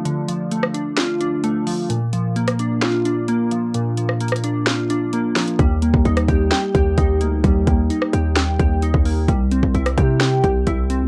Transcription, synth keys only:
Already playing: D3 F3 A3 D4 F4
0.05 D3
0.28 F3
0.52 A3
0.74 D4
0.98 F4
1.21 D4
1.44 A3
1.67 F3
1.90 A#2
2.13 F3
2.36 A#3
2.59 D4
2.82 F4
3.05 D4
3.28 A#3
3.52 F3
3.75 A#2
3.98 F3
4.21 A#3
4.44 D4
4.67 F4
4.90 D4
5.13 A#3
5.36 F3
5.59 G3
5.82 A#3
6.05 D#4
6.28 G4
6.51 G5
6.75 G4
6.98 D#4
7.21 A#3
7.44 G3
7.67 A#3
7.90 D#4
8.13 G4
8.37 G5
8.59 G4
8.82 D#4
9.05 A#3
9.28 G3
9.52 C4
9.74 E4
9.98 G4
10.21 G5
10.44 G4
10.67 E4
10.90 C4

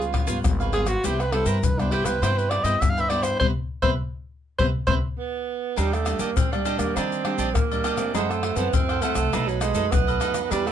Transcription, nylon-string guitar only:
Already playing: C#3 G3 B3 F4
0.28 G3 B3 F4
0.45 G#2
0.73 G3 B3 F4
1.05 C3 G3 B3 E4
1.33 G3 B3 E4
1.64 G2
1.80 G3 B3 E4
2.05 G3 B3 E4
2.23 C3 G3 B3 E4
2.64 G3 B3 E4
2.82 G2
3.10 G3 B3 E4
3.40 G3 B3 C4
3.82 G3 B3 C4
4.59 G3 B3 C4
4.87 G3 B3 C4
5.77 D#3 G3 A#3 D4
6.06 G3 A#3 D4
6.38 A#2
6.53 G3 A#3 D4
6.80 G3 A#3 D4
6.97 D#3
7.25 G3 A#3 D4
7.56 A#2
7.71 G3 A#3 D4
7.97 E3 A3 C4
8.15 F#2
8.57 E3 A3 C4
8.74 F#2
9.03 E3 A3 C4
9.33 B2 F#3 A3 D#4
9.75 F#3 A3 D#4
9.93 F#2
10.21 F#3 A3 D#4
10.52 E3 B3 D4 G4

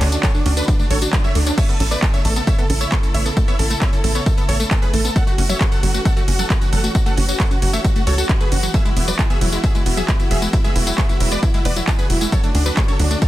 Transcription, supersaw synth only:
0.01 D4
0.12 D4
0.23 A4 C#5
0.34 D4
0.46 D4
0.57 D4 B4
0.68 D4
0.79 D4
0.91 A4 C#5
1.02 D4
1.13 D4
1.24 C#5 E5
1.35 D4
1.46 D4
1.58 C#5 E5
1.69 A4
1.80 A4
1.91 B4 D5
2.02 A4
2.14 C#5 E5
2.25 A4
2.36 A4
2.47 C#5 E5
2.58 A4
2.70 A4
2.81 C#5 E5
2.92 A4
3.03 A4
3.14 C#5 E5
3.25 A4
3.37 A4
3.48 C#5 E5
3.59 A4
3.70 A4
3.81 C#5 E5
3.93 A4
4.04 A4
4.15 A4 C#5
4.26 A4
4.37 A4
4.48 A4 C#5
4.60 A4
4.71 A4
4.82 G#4 B4
4.93 A4
5.04 A4
5.16 A4 F#5
5.27 F#4
5.38 F#4
5.49 C#5 E5
5.60 F#4
5.72 A4 F#5
5.83 F#4
5.94 F#4
6.05 A4 F#5
6.17 F#4
6.28 F#4
6.39 A4 F#5
6.50 F#4
6.61 F#4
6.72 A4 F#5
6.84 F#4
6.95 F#4
7.06 A4 F#5
7.17 F#4
7.29 F#4
7.40 A4 F#5
7.51 F#4
7.62 F#4
7.73 C#5 E5
7.85 F#4
7.96 F#4
8.07 A4 C#5
8.18 F#4
8.29 F#4
8.41 G#4 B4
8.52 F#4
8.63 F#4
8.74 G#4 E5
8.85 E4
8.96 E4
9.08 B4 D5
9.19 E4
9.30 G#4 E5
9.41 E4
9.52 E4
9.64 G#4 E5
9.75 E4
9.86 E4
9.97 G#4 E5
10.08 E4
10.20 E4
10.31 G#4 E5
10.42 E4
10.53 E4
10.64 G#4 E5
10.76 E4
10.87 E4
10.98 G#4 E5
11.09 E4
11.20 E4
11.32 B4 D5
11.43 E4
11.54 E4
11.65 B4 D5
11.76 E4
11.88 E4
11.99 G#4 B4
12.10 E4
12.21 E4
12.32 A4 C#5
12.43 D4
12.55 D4
12.66 D4 B4
12.77 D4
12.88 A4 C#5
12.99 D4
13.11 D4
13.22 A4 C#5

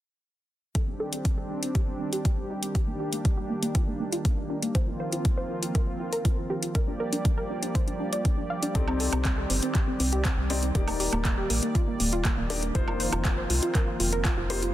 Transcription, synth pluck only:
0.75 A4
0.88 C4
1.00 A4
1.13 C4
1.25 C4
1.38 A4
1.50 C4
1.63 C4
1.75 G4
1.88 C4
2.00 C4
2.13 G4
2.25 C4
2.38 C4
2.50 D#4
2.63 C4
2.75 G4
2.88 A#3
3.00 G4
3.13 A#3
3.25 A#3
3.37 G4
3.50 A#3
3.63 A#3
3.75 F4
3.87 A#3
4.00 A#3
4.12 F4
4.25 A#3
4.37 A#3
4.50 D4
4.62 A#3
4.75 C5
4.88 F4
5.00 C5
5.13 F4
5.25 F4
5.37 C5
5.50 F4
5.63 F4
5.75 A#4
5.88 F4
6.00 F4
6.13 A#4
6.25 F4
6.38 F4
6.50 G4
6.63 F4
6.75 A#4
6.88 D4
7.00 A#4
7.13 D4
7.25 D4
7.38 A#4
7.50 D4
7.63 D4
7.75 C5
7.88 D4
8.00 D4
8.13 D5
8.25 D4
8.38 D4
8.50 F5
8.63 D4
8.75 A4
8.88 C4
9.00 A4
9.13 C4
9.25 C4
9.38 A4
9.50 C4
9.63 C4
9.75 G4
9.88 C4
10.00 C4
10.13 G4
10.25 C4
10.38 C4
10.50 D#4
10.62 C4
10.75 G4
10.87 A#3
11.00 G4
11.12 A#3
11.25 A#3
11.38 G4
11.50 A#3
11.63 A#3
11.75 F4
11.88 A#3
12.00 A#3
12.13 F4
12.25 A#3
12.38 A#3
12.50 D4
12.63 A#3
12.75 C5
12.88 F4
13.00 C5
13.13 F4
13.25 F4
13.38 C5
13.50 F4
13.63 F4
13.75 A#4
13.88 F4
14.00 F4
14.13 A#4
14.25 F4
14.38 F4
14.50 G4
14.63 F4

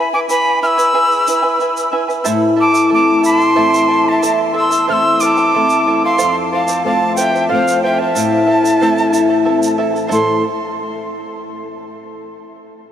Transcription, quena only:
0.14 D6
0.30 B5
0.63 E6 F6
2.61 D6
2.94 D6
3.25 B5
3.39 C6
4.09 A5
4.56 E6
4.89 E6 F6
5.20 D6
6.05 C6
6.53 A5
6.85 A5
7.16 G5
7.49 F5
7.83 G5
7.99 A5
10.12 C6

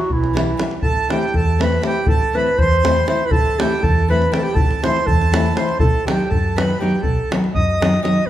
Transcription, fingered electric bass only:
0.10 B1
0.82 A1
1.34 E2
2.07 A1
2.59 E2
3.31 A1
3.83 E2
4.55 A1
5.07 E2
5.79 B1
6.31 F#2
7.03 B1
7.55 F#2

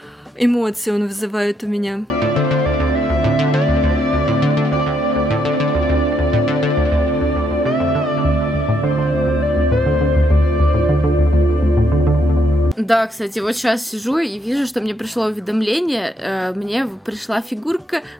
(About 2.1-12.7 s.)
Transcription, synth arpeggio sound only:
2.22 A2
2.36 D3
2.51 D3
2.66 D2
2.80 D2
3.10 D2
3.24 A2
3.39 D3
3.54 D3
3.68 D2
3.83 D2
4.13 D2
4.28 A2
4.42 D3
4.57 D3
4.72 D2
4.86 D2
5.16 D2
5.31 A2
5.45 D3
5.60 D3
5.75 D2
5.89 D2
6.19 D2
6.33 A2
6.48 D3
6.63 D3
6.77 D2
6.92 D2
7.21 D2
7.36 D2
7.51 D2
7.65 C3
7.80 F2
7.95 D3
8.24 D2
8.54 D2
8.69 A2
8.83 D3
8.98 D3
9.13 D2
9.27 D2
9.56 D2
9.71 A2
9.86 D3
10.01 D3
10.16 D2
10.30 D2
10.60 D2
10.74 A2
10.89 D3
11.04 D3
11.18 D2
11.33 D2
11.62 D2
11.77 A2
11.92 D3
12.07 D3
12.21 D2
12.36 D2
12.66 D2

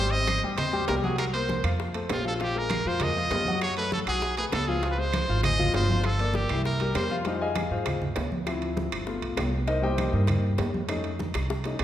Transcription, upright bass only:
Already playing: G#1
0.42 D#2
0.88 C2
1.63 F2
2.09 A#1
2.85 F2
3.30 F#2
4.06 B1
4.52 C#2
5.28 G#1
5.73 G1
6.50 C2
6.95 F2
7.71 G#2
8.16 D2
8.92 G1
9.22 B1
9.37 C2
10.13 G2
10.58 F2
11.34 C2
11.79 A#1

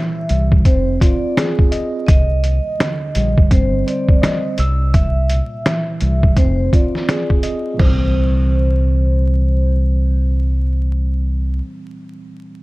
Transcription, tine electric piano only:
Already playing: C2 A#2 E3 E6
0.30 G3
0.66 C4
1.01 F4
1.37 G#4
1.72 D#5
2.08 C2
2.43 D#2
2.79 D3
3.16 G3
3.52 C4
3.87 C5
4.22 D#5
4.60 E6
4.94 C2
5.31 A#2
5.67 E3
6.02 G3
6.37 C4
6.73 F4
7.09 G#4
7.43 D#5
7.73 A#2 E3
7.81 G3 C4

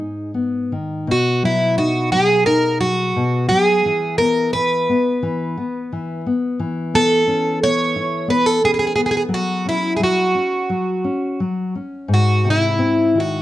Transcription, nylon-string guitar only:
Already playing: G#2 D#4
0.34 B3
0.72 D#3
1.07 B2
1.43 F#3
1.78 D#4
2.12 F#3
2.47 D#4
2.81 F#3
3.16 B2
3.50 F#3
3.86 E3
4.19 B3
4.54 E3
4.89 B3
5.23 E3
5.57 B3
5.93 E3
6.27 B3
6.60 E3
6.94 B3
7.28 C#4
7.63 B3
7.96 E4
8.28 B3
8.64 C#4
8.96 B3
9.29 F#3
9.66 C#4
9.99 F#3
10.35 C#4
10.70 F#3
11.04 C#4
11.40 F#3
11.75 C#4
12.08 G#2
12.44 C3
12.79 C4
13.15 D#3

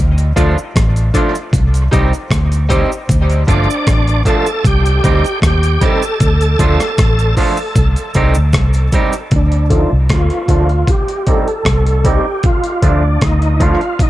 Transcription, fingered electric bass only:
0.00 D2
0.37 D2
0.76 A1
1.53 C2
1.93 C2
2.31 D2
3.10 D2
3.48 G1
3.88 A1
4.65 C2
5.05 D2
5.43 D#2
6.21 D2
6.60 D2
6.99 A1
7.76 C2
8.16 C2
8.37 D2
8.54 C2
9.32 D2
9.93 C2
10.10 D2
10.49 D2
11.65 C2
12.83 D2
13.22 D2

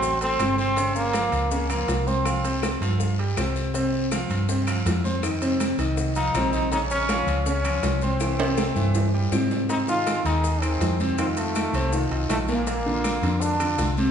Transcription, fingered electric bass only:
Already playing: A1
0.39 G1
1.32 C#2
1.88 C2
2.81 G2
3.37 C2
4.30 G2
4.85 F2
5.78 C2
6.34 A#1
7.27 C#2
7.83 C2
8.76 G2
9.31 G#2
10.25 D#2
10.81 F2
11.73 C2
12.11 C2
12.29 A#1
13.22 F2
13.78 C2

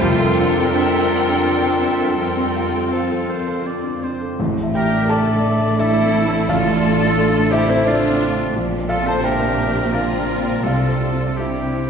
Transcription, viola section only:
0.03 C4 F4
0.38 D4
0.73 E5
1.09 F4
1.45 C4 D4
1.81 E5
2.17 C4 F4
4.74 G4
5.10 A4
5.80 E4
6.49 F4
7.51 E4
7.69 C4
7.86 D4
8.90 F4
9.06 A4
9.24 G4
9.94 F4
10.64 F4
11.38 E4

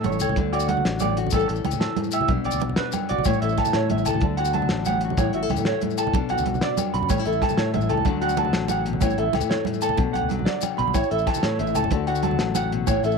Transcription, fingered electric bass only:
0.05 A1
0.20 C#2
0.29 C#2
0.36 D2
0.85 A1
1.32 A1
1.49 A1
1.65 C#2
1.73 A2
2.29 B1
2.45 B1
2.53 D2
2.62 B1
3.11 B1
3.18 B1
3.26 A1
3.42 A1
3.74 A2
3.90 A1
4.06 C#2
4.14 A1
4.21 D2
4.71 A1
5.17 A1
5.34 A1
5.50 C#2
5.58 A2
6.13 B1
6.31 B1
6.39 D2
6.46 B1
6.94 B1
7.01 F#2
7.10 A1
7.26 A1
7.58 A2
7.74 A1
7.91 C#2
8.00 C#2
8.05 D2
8.54 A1
9.02 A1
9.18 A1
9.33 C#2
9.41 A2
9.98 B1
10.14 B1
10.23 D2
10.31 B1
10.79 B1
10.87 B1
10.95 A1
11.11 A1
11.44 A2
11.59 A1
11.75 C#2
11.83 F#1
11.91 D2
12.39 A1
12.88 A1
13.03 A1

